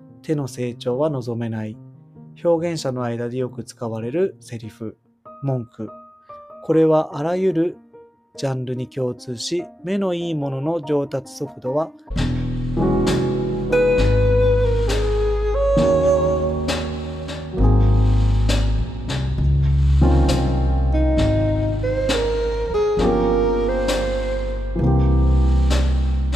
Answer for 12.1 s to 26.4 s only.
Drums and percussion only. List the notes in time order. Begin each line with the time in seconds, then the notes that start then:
12.17 brush sweep, snare
13.06 snare, hi-hat pedal
13.98 brush sweep, snare
14.89 snare, hi-hat pedal
15.77 brush sweep, snare
16.68 snare, hi-hat pedal
17.28 snare
17.59 brush sweep
18.49 snare, hi-hat pedal
19.08 snare
19.39 brush sweep
20.28 snare, hi-hat pedal
21.18 brush sweep, snare
22.09 snare, hi-hat pedal
22.99 brush sweep, snare
23.88 snare, hi-hat pedal
24.79 brush sweep
25.70 snare, hi-hat pedal
26.32 snare